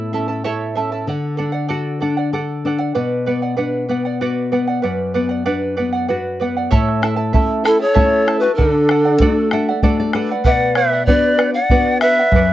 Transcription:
Already playing: A2 E4 A4 E5 A5
0.13 C#4 E4 A4 E5 A5
0.28 E4 A4 A5
0.44 E4 A4 C#5 E5 A5
0.75 C#4 E4 A4 E5 A5
0.92 E4 A4 A5
1.07 D3 A4 D5 F#5
1.37 D4 A4 D5 F#5
1.52 D5 F#5
1.68 F#4 A4 D5 F#5
2.00 D4 A4 D5 F#5
2.17 D5 F#5
2.33 A4 D5 F#5
2.65 D4 A4 D5 F#5
2.79 D5 F#5
2.95 B2 B4 D5 F#5
3.26 B3 B4 D5 F#5
3.42 D5 F#5
3.57 D4 B4 D5 F#5
3.89 B3 B4 D5 F#5
4.05 D5 F#5
4.21 F#4 B4 D5 F#5
4.52 B3 B4 D5 F#5
4.68 D5 F#5
4.82 F#2 B4 D5 F#5
5.14 B3 B4 D5 F#5
5.29 D5 F#5
5.46 D4 B4 D5 F#5
5.77 B3 B4 D5 F#5
5.93 D5 F#5
6.08 F#4 B4 D5 F#5
6.40 B3 B4 D5 F#5
6.57 D5 F#5
6.71 A2 E4 A4 C#5 E5 A5, bombo rim, bombo low
6.88 bombo rim
7.02 E4 A4 E5 A5, bombo rim
7.16 E4 A4 A5
7.33 A3 C#4 E4 A4 E5 A5, bombo low
7.64 E4 A4 E5 A5, bombo rim
7.79 E4 A4 C#5 A5
7.94 A3 C#4 E4 A4 C#5 E5 A5, bombo low
8.12 bombo rim
8.26 E4 A4 E5 A5, bombo rim
8.39 F#4 B4 A5, bombo rim
8.44 E4 A4
8.55 D3 D4 A4 D5 F#5, bombo rim, bombo low
8.75 bombo rim
8.89 A4 D5 F#5, bombo rim
9.05 D5 F#5
9.20 A3 D4 F#4 A4 D5 F#5, bombo low
9.51 A4 D5 E5 F#5, bombo rim
9.69 D5 F#5
9.83 A3 D4 F#4 A4 D5 F#5, bombo low
9.97 D5, bombo rim
10.13 A4 B4 D5 F#5, bombo rim
10.29 D5 F#5, bombo rim
10.45 B2 B4 D5 E5 F#5, bombo rim, bombo low
10.51 D5
10.60 bombo rim
10.75 B4 D5 E5 F#5, bombo rim
10.93 D5 F#5
11.06 B3 D4 F#4 B4 D5 F#5, bombo low
11.38 B4 D5 F#5, bombo rim
11.54 D5 F#5
11.70 B3 D4 F#4 B4 D5 F#5, bombo low
11.87 bombo rim
12.01 B4 D5 E5 F#5, bombo rim
12.18 D5 F#5, bombo rim
12.32 F#2 B4, bombo rim, bombo low
12.36 D5 F#5

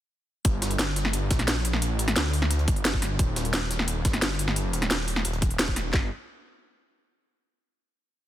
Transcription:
0.45 G1, kick, closed hi-hat
0.62 snare, closed hi-hat
0.71 closed hi-hat
0.79 snare, closed hi-hat
0.96 snare, closed hi-hat
1.05 snare
1.13 closed hi-hat
1.31 A#1, kick, snare, closed hi-hat
1.39 snare, closed hi-hat
1.48 snare, closed hi-hat
1.65 closed hi-hat
1.73 snare
1.82 closed hi-hat
1.91 A1
1.99 closed hi-hat
2.08 snare, closed hi-hat
2.16 D2, snare, closed hi-hat
2.33 closed hi-hat, open hi-hat
2.42 snare
2.51 closed hi-hat
2.59 closed hi-hat
2.68 G1, kick, closed hi-hat
2.76 closed hi-hat
2.85 snare, closed hi-hat
2.94 kick
3.02 snare, closed hi-hat
3.19 D#1, kick, closed hi-hat
3.36 snare, closed hi-hat
3.45 closed hi-hat
3.53 snare, closed hi-hat
3.71 snare, closed hi-hat
3.79 snare
3.88 closed hi-hat
4.05 G1, kick, snare, closed hi-hat
4.13 snare, closed hi-hat
4.22 snare, closed hi-hat
4.39 closed hi-hat
4.48 snare
4.56 closed hi-hat
4.73 closed hi-hat
4.82 snare, closed hi-hat
4.91 D#1, snare, closed hi-hat
5.08 closed hi-hat, open hi-hat
5.16 snare
5.25 D#1, closed hi-hat
5.33 closed hi-hat
5.42 kick, closed hi-hat
5.51 closed hi-hat
5.59 snare, closed hi-hat
5.68 kick
5.76 D#1, snare, closed hi-hat
5.93 G1, kick, snare, clap

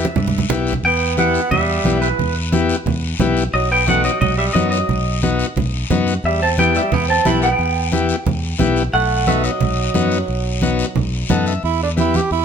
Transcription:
Already playing: E5
0.05 high conga
0.16 G2, low conga, long guiro
0.27 low conga
0.38 low conga
0.49 B1 B3 E4 G4, low conga, short guiro
0.67 short guiro
0.73 low conga
0.83 E2 B3 G5, high conga, long guiro
1.17 B3 E4 G4 F#5, high conga, short guiro
1.34 short guiro
1.51 E2 G3 E5, high conga, low conga, long guiro
1.84 B1 B3 E4 G4, high conga, short guiro
2.01 E3 B4, short guiro
2.18 E2, high conga, low conga, long guiro
2.52 B3 E4 G4, high conga, short guiro
2.69 short guiro
2.86 E2, high conga, low conga, long guiro
3.19 B1 B3 E4 G4, high conga, low conga, short guiro
3.37 short guiro
3.53 B1 F#3 D#5, high conga, long guiro
3.71 B3 G5
3.87 A3 B3 D#4 F#4 F#5, high conga, short guiro
4.04 F#3 D#5, short guiro
4.20 B1 F#3 D#5, high conga, low conga, long guiro
4.37 G3 E5
4.53 F#2 F#3 B3 D#4 F#4 D#5, high conga, short guiro
4.71 F#3 D#5, short guiro
4.89 B1, high conga, low conga, long guiro
5.22 B3 D#4 F#4, high conga, short guiro
5.39 short guiro
5.56 B1, high conga, low conga, long guiro
5.90 F#2 B3 D#4 F#4, high conga, low conga, short guiro
6.07 short guiro
6.24 E2 G3 E5, high conga, long guiro
6.42 C4 A5
6.58 B3 E4 G4 G5, high conga, short guiro
6.75 G3 E5, short guiro
6.92 E2 B3 G5, high conga, low conga, long guiro
7.08 C4 A5
7.25 B1 B3 E4 G4 B5, high conga, short guiro
7.42 B3 G5, short guiro
7.59 E2, high conga, long guiro
7.92 B3 E4 G4, high conga, short guiro
8.09 short guiro
8.26 E2, high conga, low conga, long guiro
8.59 B1 B3 E4 G4, high conga, low conga, short guiro
8.76 short guiro
8.93 B1 A3 F#5, high conga, long guiro
9.27 A3 B3 D#4 F#4 E5, high conga, short guiro
9.44 F#3 D#5, short guiro
9.60 B1, high conga, low conga, long guiro
9.94 F#2 B3 D#4 F#4, high conga, short guiro
10.11 short guiro
10.28 B1, high conga, long guiro
10.62 B3 D#4 F#4, high conga, short guiro
10.79 short guiro
10.96 B1, high conga, low conga, long guiro
11.29 F#2 B3 D#4 A4 F#5, high conga, low conga, short guiro
11.46 E5, short guiro
11.63 E2 E4, long guiro
11.83 D4
11.97 B3 E4 G4, high conga, short guiro
12.14 G4, high conga, short guiro
12.31 E2 E4, long guiro

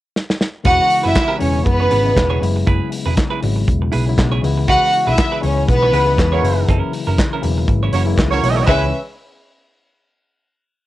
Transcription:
0.16 snare
0.30 snare
0.41 snare
0.64 E1 C#3 E3 G#3 B3 C#4 E4 F#4 G#4 B4 F#5, kick, closed hi-hat
0.90 muted clean electric guitar stroke, open hi-hat
1.03 F#1 C#4 E4 G#4 B4 E5
1.14 muted clean electric guitar stroke, kick, snare, clap, closed hi-hat
1.28 C#4 G#4 B4
1.39 E1 C#3 E3 G#3 B3 C#4 E4 C#5, muted clean electric guitar stroke, open hi-hat
1.54 muted clean electric guitar stroke
1.65 F#1 B3 B4, muted clean electric guitar stroke, kick, closed hi-hat
1.80 C#4 G#4 C#5
1.91 G#1 C#4 G#4 B4, open hi-hat
2.04 C#3 E3 G#3 B3 E4, muted clean electric guitar stroke
2.16 E1, muted clean electric guitar stroke, kick, snare, clap, closed hi-hat
2.30 C#4 G#4 C#5
2.40 F#1 C#3 F#3 G#3 B3 E4, muted clean electric guitar stroke, open hi-hat
2.56 muted clean electric guitar stroke
2.67 F#1 E4 G#4 B4, kick, closed hi-hat
2.92 muted clean electric guitar stroke, open hi-hat
3.06 E1 E4 G#4 B4
3.17 muted clean electric guitar stroke, kick, snare, clap, closed hi-hat
3.30 E4 G#4 B4
3.42 G#1 C#3 F#3 G#3 B3 E4, muted clean electric guitar stroke, open hi-hat
3.56 muted clean electric guitar stroke
3.68 E1, kick, closed hi-hat
3.82 muted clean electric guitar stroke
3.92 B1 E4 G#4 B4, open hi-hat
4.07 C#3 F#3 G#3 B3 E4, muted clean electric guitar stroke
4.18 B1, muted clean electric guitar stroke, kick, snare, clap, closed hi-hat
4.32 E4 G#4 C#5
4.43 C#2 C#3 E3 G#3 B3 E4, muted clean electric guitar stroke, open hi-hat
4.58 muted clean electric guitar stroke
4.68 E4 F#4 G#4 B4 F#5, kick, closed hi-hat
4.93 muted clean electric guitar stroke, open hi-hat
5.07 B1 E4 G#4 B4 E5
5.18 kick, snare, clap, closed hi-hat
5.32 E4 G#4 B4
5.42 C#2 C#3 E3 G#3 B3 C#4 E4 C#5, muted clean electric guitar stroke, open hi-hat
5.57 muted clean electric guitar stroke
5.67 B1 B3 B4, muted clean electric guitar stroke, kick, closed hi-hat
5.83 E4 G#4 C#5
5.93 C#2 G#3 E4 G#4 B4, open hi-hat
6.05 C#3 E3 G#3 B3 E4, muted clean electric guitar stroke
6.18 E2, muted clean electric guitar stroke, kick, snare, clap, closed hi-hat
6.32 A#3 E4 F#4 G#4 C#5
6.42 F#1 C#3 E3 F#3 A#3 E4, muted clean electric guitar stroke, open hi-hat
6.57 muted clean electric guitar stroke
6.68 F#1 C#4 E4 A#4, kick, closed hi-hat
6.93 muted clean electric guitar stroke, open hi-hat
7.07 F#1 C#4 E4 A#4
7.18 muted clean electric guitar stroke, kick, snare, clap, closed hi-hat
7.33 C#4 E4 A#4
7.41 E1 C#3 E3 F#3 A#3 E4, muted clean electric guitar stroke, open hi-hat
7.58 muted clean electric guitar stroke
7.68 G#1, muted clean electric guitar stroke, kick, closed hi-hat
7.83 C#4 E4 C#5
7.93 F#1 A#3 C#4 E4 F#4 A#4 C#5, open hi-hat
8.05 C#3 E3 F#3 G#3 E4, muted clean electric guitar stroke
8.13 A#3
8.17 C#2 E3 C#4, muted clean electric guitar stroke, kick, snare, clap, closed hi-hat
8.31 A#3 C#4 E4 F#4 C#5
8.42 B1 G#3 E4, open hi-hat
8.57 muted clean electric guitar stroke
8.66 C#2 C#3 E3 G#3 B3 C#4 E4 B4 E5, kick, floor tom, crash

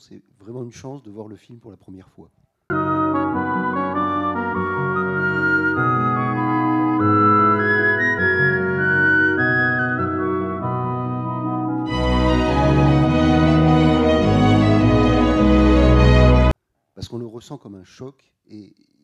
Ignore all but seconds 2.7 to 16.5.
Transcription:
Already playing: F#2 C#3 C#4 C#5
2.72 D#4 D#5 D#6
2.94 C#4
3.13 A#3 C#4 C#5 C#6
3.33 F#2 B3 B4 B5
3.55 F#3
3.73 C#4 D4 C#5 C#6
3.94 D4 F4 D5 D6
4.15 D4
4.35 A#3 B3 A#4 A#5
4.55 F#2 F#4 A#4 C#6
4.76 C#3
4.95 C#4 D#6
5.15 D#4 F6
5.36 C#4
5.56 A#3
5.75 B2 B3 G#4 D#6
5.96 G#3
6.16 D#4 C#6
6.36 F4 B5
6.57 D#4
6.78 B3
6.99 G#2 G#4 B4 E6
7.20 G#3
7.39 E4
7.59 F#4 G#6
7.78 E4
7.98 B3 A#6
8.18 F#2 F#4 A#4 G#6
8.38 C#3
8.58 C#4
8.78 D#4 F#6
8.98 C#4
9.18 A#3
9.37 B2 B3 D#5 G#6
9.58 B3
9.78 D#4 F#4 F#6
9.98 F#2 F#4 E5 E6
10.19 A#3 C#6
10.41 E4 F#4
10.61 B2 B3 D#5 B5
10.83 F#3
11.04 D#4
11.25 D#4 E4
11.45 B3 D#4
11.67 B3 C#4
11.88 B1 B2 F#3 B3 D#4 B4 D#5 B5
11.99 F#3
12.10 B3
12.20 D#4
12.29 F#4 A#5
12.39 B4
12.48 C#2 C#3 D#5 G#5
12.59 F#5
12.69 D#5
12.78 B4
12.87 F#4 F#5
12.98 D#4
13.07 D#2 D#3 B3 B4 D#5 F#5
13.18 B3
13.28 D#4
13.38 F#4
13.47 B4 E5
13.65 B3 B4 D#5 F#5
13.77 B5
13.86 F#5
13.95 A#4 D#5
14.04 B4 D#5
14.15 F#4
14.23 G#1 G#2 B3 D#4 G#4 C#5 D#5 F#5
14.34 D#3
14.44 B3
14.53 D#4
14.62 G#4 E5
14.72 B4
14.81 A#1 A#2 B3 G#4 B4 D#5
14.91 G#5
15.00 D#5
15.09 B4
15.19 G#4 C#5
15.29 D#4
15.37 B1 B2 G#3 G#4 B4 D#5
15.48 G#3
15.58 B3
15.67 D#4
15.76 G#4 C#5
15.87 B4
15.95 G#3 G#4 B4 D#5
16.05 G#5
16.15 D#5
16.25 B4
16.34 B4
16.44 D#4

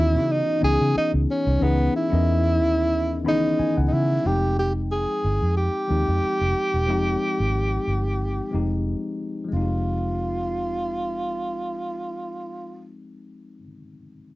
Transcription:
Already playing: D#2 E3 B3 C#4 D#4 E4 F4 F#4 G#4 B4 D#5
0.15 C#3
0.32 D#4
0.60 C#2 E3 B3 C#4 D#4 G#4
0.64 G#4
0.81 C#3
0.96 D#4, muted fingered electric bass stroke
1.14 C#2
1.31 C#4
1.47 C2
1.59 C#2 E3 B3 C#4 D#4
1.63 B3 G#4
1.96 E4
2.10 E2 B3 C#4 E4 D#5
2.14 A#4
2.61 D#2
3.24 C#2 D#3 B3 C#4 D#4 B5
3.28 E3 D#4 G#4
3.59 G#5, muted fingered electric bass stroke
3.77 C#2 F#5
3.88 D#4
3.92 C#3 E4 E5
4.23 F1 F3 G#3 C4 D#4 G4
4.27 G5
4.59 G4
4.92 G#4
5.24 G1
5.42 F2
5.57 G4
5.88 D#2 F3 G#3 C4 D#4 G4
6.08 F2
6.23 muted fingered electric bass stroke
6.41 F1
6.74 E1
6.87 F1 F3 G#3 C4 D#4
6.91 G4
7.40 G#1
7.88 G1
8.51 F1 F3 G#3 C4 D#4
8.55 G4
9.45 F3
9.49 G#3 C4
9.53 F1 D#4 F4
9.61 G4

